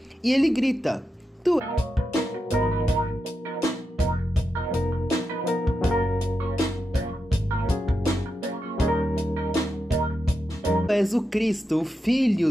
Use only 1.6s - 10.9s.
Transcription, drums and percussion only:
1.78 kick, closed hi-hat
1.97 kick
2.13 snare, closed hi-hat
2.50 closed hi-hat
2.88 kick, closed hi-hat
3.26 closed hi-hat
3.62 snare, closed hi-hat
3.99 kick, closed hi-hat
4.36 kick, closed hi-hat
4.74 closed hi-hat
5.10 snare, closed hi-hat
5.47 closed hi-hat
5.67 kick
5.84 kick, closed hi-hat
6.21 closed hi-hat
6.58 snare, closed hi-hat
6.94 kick, closed hi-hat
7.32 kick, closed hi-hat
7.69 kick, closed hi-hat
7.89 kick
8.05 snare, closed hi-hat
8.43 closed hi-hat
8.80 kick, closed hi-hat
9.17 closed hi-hat
9.54 snare, closed hi-hat
9.91 kick, closed hi-hat
10.28 kick, closed hi-hat
10.49 snare
10.65 closed hi-hat

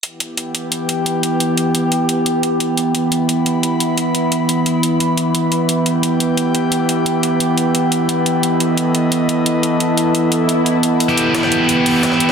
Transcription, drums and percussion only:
0.03 closed hi-hat
0.20 closed hi-hat
0.37 closed hi-hat
0.55 closed hi-hat
0.72 closed hi-hat
0.89 closed hi-hat
1.06 closed hi-hat
1.23 closed hi-hat
1.40 closed hi-hat
1.57 closed hi-hat
1.75 closed hi-hat
1.92 closed hi-hat
2.09 closed hi-hat
2.26 closed hi-hat
2.43 closed hi-hat
2.60 closed hi-hat
2.77 closed hi-hat
2.95 closed hi-hat
3.12 closed hi-hat
3.29 closed hi-hat
3.46 closed hi-hat
3.63 closed hi-hat
3.80 closed hi-hat
3.98 closed hi-hat
4.15 closed hi-hat
4.32 closed hi-hat
4.49 closed hi-hat
4.66 closed hi-hat
4.83 closed hi-hat
5.00 closed hi-hat
5.17 closed hi-hat
5.35 closed hi-hat
5.52 closed hi-hat
5.69 closed hi-hat
5.86 closed hi-hat
6.03 closed hi-hat
6.20 closed hi-hat
6.37 closed hi-hat
6.55 closed hi-hat
6.72 closed hi-hat
6.89 closed hi-hat
7.06 closed hi-hat
7.23 closed hi-hat
7.40 closed hi-hat
7.58 closed hi-hat
7.75 closed hi-hat
7.92 closed hi-hat
8.09 closed hi-hat
8.26 closed hi-hat
8.43 closed hi-hat
8.60 closed hi-hat
8.77 closed hi-hat
8.95 closed hi-hat
9.12 closed hi-hat
9.29 closed hi-hat
9.46 closed hi-hat
9.63 closed hi-hat
9.80 closed hi-hat
9.97 closed hi-hat
10.15 closed hi-hat
10.32 closed hi-hat
10.49 closed hi-hat
10.66 closed hi-hat
10.83 closed hi-hat
11.00 closed hi-hat
11.09 closed hi-hat
11.17 closed hi-hat
11.35 snare, closed hi-hat
11.43 snare
11.52 closed hi-hat
11.69 closed hi-hat
11.86 closed hi-hat, open hi-hat
12.03 snare, closed hi-hat
12.12 snare
12.20 closed hi-hat

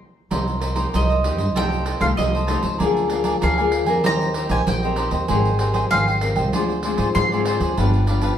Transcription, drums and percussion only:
0.31 pandeiro
0.48 pandeiro
0.62 pandeiro
0.76 pandeiro
0.94 pandeiro
1.10 pandeiro
1.24 pandeiro
1.38 pandeiro
1.56 pandeiro
1.72 pandeiro
1.86 pandeiro
2.01 pandeiro
2.18 pandeiro
2.35 pandeiro
2.48 pandeiro
2.63 pandeiro
2.80 pandeiro
2.97 pandeiro
3.10 pandeiro
3.24 pandeiro
3.42 pandeiro
3.58 pandeiro
3.72 pandeiro
3.86 pandeiro
4.04 pandeiro
4.21 pandeiro
4.34 pandeiro
4.49 pandeiro
4.67 pandeiro
4.83 pandeiro
4.96 pandeiro
5.11 pandeiro
5.28 pandeiro
5.45 pandeiro
5.59 pandeiro
5.74 pandeiro
5.91 pandeiro
6.08 pandeiro
6.21 pandeiro
6.36 pandeiro
6.53 pandeiro
6.70 pandeiro
6.83 pandeiro
6.98 pandeiro
7.15 pandeiro
7.32 pandeiro
7.46 pandeiro
7.60 pandeiro
7.78 pandeiro
7.93 pandeiro
8.07 pandeiro
8.21 pandeiro

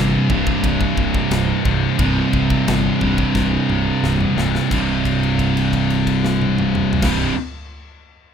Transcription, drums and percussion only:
0.30 kick
0.47 kick
0.64 kick, ride bell
0.81 kick
0.97 kick
1.14 kick
1.31 snare, ride bell
1.65 kick
1.99 kick, ride bell
2.33 kick
2.50 kick
2.68 snare, ride bell
3.01 kick
3.18 kick
3.35 kick, snare
3.70 mid tom
4.04 snare
4.21 mid tom
4.38 snare
4.55 snare
4.71 kick, crash
5.05 kick, crash
5.23 crash
5.39 kick, crash
5.57 crash
5.73 kick, crash
5.90 crash
6.07 kick, crash
6.24 snare
6.42 high tom
6.58 mid tom
6.75 mid tom
6.93 floor tom
7.02 kick, snare, crash

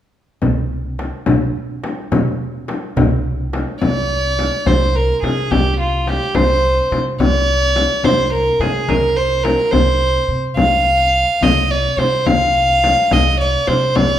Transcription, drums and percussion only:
0.42 frame drum, darbuka dum
0.99 darbuka tek, frame drum
1.26 frame drum, darbuka dum
1.56 darbuka ka
1.84 darbuka tek, frame drum
2.12 frame drum, darbuka dum
2.68 darbuka tek, frame drum
2.97 darbuka dum, frame drum
3.25 darbuka ka
3.53 darbuka tek, frame drum
3.82 frame drum
4.39 frame drum
4.66 frame drum
5.24 frame drum
5.52 frame drum
6.07 frame drum
6.35 frame drum
6.92 frame drum
7.20 frame drum
7.76 frame drum
8.04 frame drum
8.61 frame drum
8.88 frame drum
9.45 frame drum
9.73 frame drum
10.57 frame drum
11.42 frame drum
11.98 frame drum
12.26 frame drum
12.84 frame drum
13.11 frame drum
13.67 frame drum
13.96 frame drum

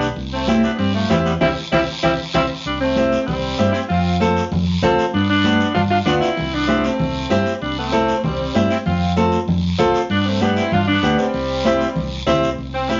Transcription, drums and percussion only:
0.01 short guiro
0.16 high conga, long guiro
0.48 high conga, short guiro
0.63 short guiro
0.79 long guiro
1.10 high conga, short guiro
1.26 short guiro
1.41 low conga, long guiro
1.72 low conga, long guiro
2.03 low conga, long guiro
2.34 low conga, long guiro
2.65 high conga, long guiro
2.96 high conga, short guiro
3.12 short guiro
3.28 high conga, low conga, long guiro
3.59 high conga, short guiro
3.74 short guiro
3.90 high conga, long guiro
4.21 high conga, short guiro
4.37 short guiro
4.52 high conga, low conga, long guiro
4.82 high conga, low conga, short guiro
4.99 short guiro
5.13 high conga, long guiro
5.44 high conga, short guiro
5.60 short guiro
5.75 high conga, low conga, long guiro
6.06 high conga, short guiro
6.22 short guiro
6.37 high conga, low conga, long guiro
6.68 high conga, short guiro
6.84 short guiro
7.00 high conga, low conga, long guiro
7.30 high conga, short guiro
7.46 short guiro
7.62 high conga, long guiro
7.93 high conga, short guiro
8.08 short guiro
8.24 high conga, low conga, long guiro
8.55 high conga, short guiro
8.70 short guiro
8.86 high conga, low conga, long guiro
9.17 high conga, short guiro
9.32 short guiro
9.48 high conga, low conga, long guiro
9.79 high conga, low conga, short guiro
9.94 short guiro
10.10 high conga, long guiro
10.41 high conga, short guiro
10.56 short guiro
10.72 high conga, low conga, long guiro
11.03 high conga, short guiro
11.18 short guiro
11.34 high conga, long guiro
11.65 high conga, short guiro
11.81 short guiro
11.96 high conga, low conga, long guiro
12.27 high conga, low conga, short guiro
12.43 short guiro
12.58 high conga, long guiro
12.89 high conga, short guiro

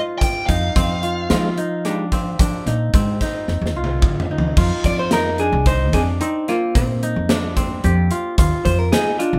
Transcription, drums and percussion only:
0.21 kick, closed hi-hat
0.49 kick, closed hi-hat
0.76 kick, closed hi-hat
1.03 closed hi-hat
1.30 snare, closed hi-hat
1.58 closed hi-hat
1.85 snare, closed hi-hat
2.12 kick, closed hi-hat
2.39 kick, closed hi-hat
2.67 snare, closed hi-hat
2.94 kick, closed hi-hat
3.21 kick, snare, closed hi-hat
3.48 snare
3.66 snare
3.84 high tom
4.02 kick, mid tom
4.20 mid tom
4.38 floor tom
4.57 kick, crash
4.84 kick, closed hi-hat
5.11 snare, closed hi-hat
5.38 closed hi-hat
5.66 kick, closed hi-hat
5.93 kick, snare, closed hi-hat
6.21 closed hi-hat
6.48 snare, closed hi-hat
6.75 kick, closed hi-hat
7.03 closed hi-hat
7.29 snare, closed hi-hat
7.57 kick, closed hi-hat
7.84 closed hi-hat
8.11 closed hi-hat
8.38 kick, closed hi-hat
8.65 kick, closed hi-hat
8.93 snare, closed hi-hat
9.20 closed hi-hat

